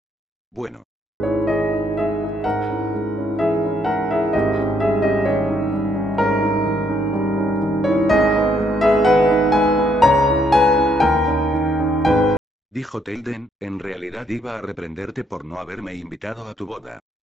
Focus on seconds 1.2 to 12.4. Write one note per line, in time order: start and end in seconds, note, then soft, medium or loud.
1.20 2.47 G#1 soft
1.20 2.46 G#2 soft
1.20 1.38 G#3 soft
1.20 1.25 D#4 medium
1.20 1.46 E4 medium
1.20 1.24 G#4 soft
1.20 2.46 B4 medium
1.20 1.47 C#5 medium
1.24 1.46 D#4 soft
1.24 1.46 G#4 soft
1.47 1.87 D#3 soft
1.47 1.72 G#4 medium
1.47 1.96 D#5 medium
1.73 1.95 D#4 soft
1.73 1.95 G#4 soft
1.97 2.36 G#3 soft
1.97 2.23 G#4 medium
1.97 2.45 E5 medium
2.24 2.44 D#4 soft
2.24 2.44 G#4 soft
2.44 2.68 G#2 medium
2.44 3.35 A#4 medium
2.44 3.39 F#5 medium
2.70 2.90 C#4 soft
2.70 2.90 E4 soft
2.94 3.30 G#3 soft
3.18 3.38 C#4 soft
3.18 3.38 E4 soft
3.39 3.77 E3 soft
3.39 3.83 G#4 medium
3.39 3.86 E5 medium
3.65 3.85 C#4 soft
3.65 3.86 E4 soft
3.85 4.24 G#3 soft
3.85 4.08 A#4 medium
3.85 4.09 F#5 medium
4.11 4.32 C#4 soft
4.11 4.32 E4 soft
4.11 4.33 G#4 medium
4.11 4.34 E5 medium
4.33 4.57 G#1 medium
4.33 4.57 G#2 medium
4.33 4.78 G4 medium
4.33 4.80 D#5 medium
4.58 4.78 C#4 soft
4.58 4.79 D#4 soft
4.80 5.17 G3 soft
4.80 5.02 G#4 medium
4.80 5.03 E5 medium
5.02 5.24 C#4 soft
5.02 5.24 D#4 soft
5.02 5.24 G4 medium
5.02 5.25 D#5 medium
5.25 5.63 D#3 soft
5.25 6.13 G4 medium
5.25 6.17 C#5 medium
5.49 5.69 C#4 soft
5.49 5.70 D#4 soft
5.73 6.09 G3 soft
5.95 6.15 C#4 soft
5.95 6.15 D#4 soft
6.18 6.41 G#2 medium
6.18 6.41 C#4 medium
6.18 7.83 A#4 medium
6.42 6.62 C#4 soft
6.42 6.63 D#4 soft
6.65 7.02 D#3 medium
6.89 7.09 C#4 soft
6.89 7.09 D#4 medium
7.13 7.50 G3 medium
7.38 7.57 C#4 soft
7.38 7.58 D#4 medium
7.62 7.99 D#3 medium
7.84 8.06 C#4 medium
7.84 8.06 D#4 medium
7.84 8.06 E4 medium
7.84 8.07 C#5 medium
8.09 8.32 G#1 medium
8.09 8.32 G#2 medium
8.09 8.78 G#4 medium
8.09 8.81 D#5 loud
8.36 8.56 B3 soft
8.36 8.55 D#4 medium
8.58 8.95 G#3 medium
8.81 9.03 B3 medium
8.81 9.03 D#4 medium
8.81 9.03 G#4 medium
8.81 9.04 E5 loud
9.05 9.44 D#3 medium
9.05 9.50 B4 medium
9.05 9.53 F#5 loud
9.31 9.52 B3 soft
9.31 9.52 D#4 medium
9.52 9.92 G#3 medium
9.52 9.98 B4 medium
9.52 10.01 G#5 loud
9.78 10.00 B3 medium
9.78 10.00 D#4 medium
10.02 10.26 C#2 medium
10.02 10.48 C#5 medium
10.02 10.51 A#5 loud
10.28 10.49 C#4 medium
10.28 10.49 E4 medium
10.52 10.92 G#3 medium
10.52 10.99 B4 medium
10.52 11.01 G#5 loud
10.78 10.99 C#4 medium
10.78 10.99 E4 medium
11.00 11.26 D#2 medium
11.00 12.03 A#4 medium
11.00 12.03 G5 loud
11.27 11.50 C#4 soft
11.27 11.50 D#4 medium
11.53 11.96 D#3 medium
11.80 12.04 C#4 soft
11.80 12.04 D#4 medium
12.05 12.33 G#1 medium
12.05 12.33 G#2 medium
12.05 12.37 B4 medium
12.05 12.37 G5 loud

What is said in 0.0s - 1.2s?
Bueno,